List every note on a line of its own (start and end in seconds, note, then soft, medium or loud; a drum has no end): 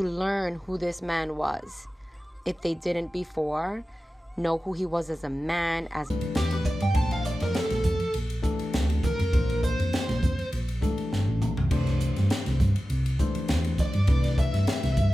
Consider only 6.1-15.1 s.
6.10 6.79 E3 medium
6.10 6.79 A3 medium
6.10 6.80 D4 medium
6.10 6.80 G4 medium
6.10 6.80 B4 medium
6.21 muted fingered electric bass stroke soft
6.21 ride medium
6.21 low conga medium
6.35 6.62 E2 medium
6.35 6.51 G4 medium
6.35 snare medium
6.35 ride medium
6.51 6.66 B4 medium
6.51 ride medium
6.65 6.81 D5 medium
6.65 muted fingered electric bass stroke soft
6.65 kick medium
6.65 hi-hat pedal medium
6.65 low conga medium
6.80 6.93 G2 medium
6.80 6.95 G5 medium
6.80 ride medium
6.80 high conga medium
6.93 7.35 A#1 loud
6.93 7.93 E3 medium
6.93 7.93 A3 medium
6.93 7.93 D4 medium
6.93 7.93 G4 medium
6.93 7.93 C5 medium
6.93 7.11 A5 medium
6.93 kick loud
6.93 ride medium
7.11 7.25 F5 medium
7.11 ride medium
7.25 7.41 D5 medium
7.25 hi-hat pedal medium
7.40 7.53 F2 medium
7.40 7.55 A#4 medium
7.40 snare soft
7.40 ride medium
7.54 8.12 A4 medium
7.54 snare loud
7.54 ride medium
7.70 7.83 A#1 medium
7.70 snare soft
7.70 ride medium
7.70 high conga medium
7.84 7.98 F2 medium
7.84 kick medium
7.84 snare soft
7.84 hi-hat pedal medium
7.84 low conga medium
8.00 muted fingered electric bass stroke soft
8.00 ride soft
8.14 8.41 A#1 medium
8.14 ride medium
8.30 ride medium
8.42 9.18 E3 medium
8.42 9.18 A3 medium
8.42 9.18 D4 medium
8.42 9.18 G4 medium
8.42 9.18 A4 medium
8.42 kick medium
8.42 hi-hat pedal medium
8.59 muted fingered electric bass stroke soft
8.59 ride medium
8.73 9.00 D2 medium
8.73 snare loud
8.73 ride medium
8.90 ride medium
9.03 9.59 A#4 medium
9.03 kick medium
9.03 snare soft
9.03 hi-hat pedal medium
9.03 low conga medium
9.19 9.32 F2 medium
9.19 ride medium
9.19 high conga medium
9.33 9.73 A#1 loud
9.33 10.31 E3 medium
9.33 10.31 A#3 medium
9.33 10.32 D4 medium
9.33 10.32 G4 medium
9.33 10.32 C5 medium
9.33 kick loud
9.33 ride medium
9.50 ride medium
9.63 10.49 C5 medium
9.63 kick medium
9.63 hi-hat pedal medium
9.79 9.91 F2 medium
9.79 ride medium
9.93 snare loud
9.93 ride medium
10.09 10.21 A#1 medium
10.09 snare soft
10.09 ride medium
10.09 high conga medium
10.22 10.36 F2 medium
10.22 kick medium
10.22 hi-hat pedal medium
10.22 high conga medium
10.22 low conga medium
10.39 muted fingered electric bass stroke soft
10.39 ride soft
10.53 10.78 A#1 medium
10.53 ride medium
10.68 ride medium
10.82 11.56 E3 medium
10.82 11.56 A3 medium
10.82 11.56 D4 medium
10.82 11.56 G4 medium
10.82 11.56 A4 medium
10.82 kick medium
10.82 hi-hat pedal medium
10.82 high conga medium
10.98 muted fingered electric bass stroke soft
10.98 ride soft
11.13 11.26 G1 medium
11.13 snare medium
11.28 11.40 A1 medium
11.42 11.56 A#1 medium
11.42 hi-hat pedal medium
11.42 mid tom medium
11.42 low conga medium
11.57 11.70 C2 medium
11.57 floor tom medium
11.57 high conga medium
11.71 12.11 C2 loud
11.71 12.69 E3 medium
11.71 12.69 A3 medium
11.71 12.70 D4 medium
11.71 12.70 G4 medium
11.71 12.70 C5 medium
11.71 kick loud
11.71 crash medium
11.71 ride medium
11.87 snare soft
11.87 ride soft
12.00 hi-hat pedal medium
12.16 12.29 G2 medium
12.16 snare soft
12.16 ride medium
12.30 snare loud
12.30 ride medium
12.46 12.59 C2 medium
12.46 snare soft
12.46 ride medium
12.46 high conga medium
12.60 12.74 G2 medium
12.60 kick medium
12.60 snare soft
12.60 hi-hat pedal medium
12.60 high conga medium
12.60 low conga medium
12.76 muted fingered electric bass stroke soft
12.76 ride medium
12.90 13.16 C2 medium
12.90 ride medium
13.06 ride medium
13.19 13.94 E3 medium
13.19 13.94 A3 medium
13.19 13.94 D4 medium
13.19 13.94 G4 medium
13.19 13.94 C5 medium
13.19 kick medium
13.19 hi-hat pedal medium
13.19 high conga medium
13.35 muted fingered electric bass stroke soft
13.35 ride medium
13.35 low conga medium
13.48 13.75 E2 medium
13.48 snare loud
13.48 ride medium
13.64 ride medium
13.78 14.35 D5 medium
13.78 muted fingered electric bass stroke soft
13.78 kick medium
13.78 snare soft
13.78 hi-hat pedal medium
13.78 low conga medium
13.93 14.07 G2 medium
13.93 ride medium
13.93 high conga medium
14.07 14.48 C2 loud
14.07 15.06 E3 medium
14.07 15.07 A3 medium
14.07 15.07 D4 medium
14.07 15.07 G4 medium
14.07 15.07 B4 medium
14.07 kick loud
14.07 ride medium
14.24 snare soft
14.24 ride medium
14.38 15.13 E5 medium
14.38 kick medium
14.38 hi-hat pedal medium
14.54 14.66 G2 medium
14.54 snare soft
14.54 ride medium
14.67 snare loud
14.67 ride medium
14.83 14.96 C2 medium
14.83 snare soft
14.83 ride medium
14.83 high conga medium
14.97 15.11 G2 medium
14.97 kick medium
14.97 hi-hat pedal medium
14.97 high conga medium
14.97 low conga medium